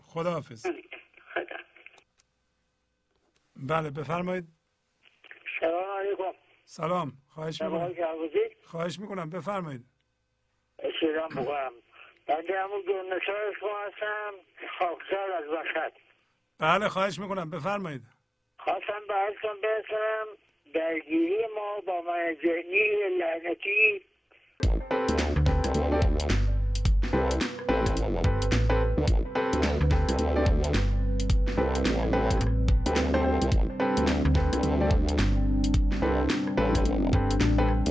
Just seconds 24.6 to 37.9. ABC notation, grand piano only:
X:1
M:4/4
L:1/16
Q:"Swing 16ths" 1/4=108
K:Am
V:1 name="Grand piano"
z2 [CGAB]2 z2 [CGAB]3 [CGAd] z6 | z2 [CGAB] z3 [CGAB]2 z2 [CGAB] z2 [CGAB] z2 | z2 [CGAB]2 z2 [CGAB]3 [CGAd] z6 | z2 [CGAB] z3 [CGAB]2 z3 [CGAB] z [CGAc] [CGAc] z |
z2 [CGAB]2 z2 [CGAB]3 [CGAd] z6 | z2 [CGAB] z3 [CGAB]2 z2 [CGAB] z2 [CGAB] z2 |]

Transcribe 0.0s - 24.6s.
خداحافظ. خدا. بله بفرمایید. سلام علیکم. سلام خواهش می‌کنم. خواهش می‌کنم بفرمایید. سلام بکنم بنده همون دونشار شما هستم خاکسار از وسط. بله خواهش می‌کنم بفرمایید. خواستم به عرضتان برسم درگیری ما با من ذهنی لعنتی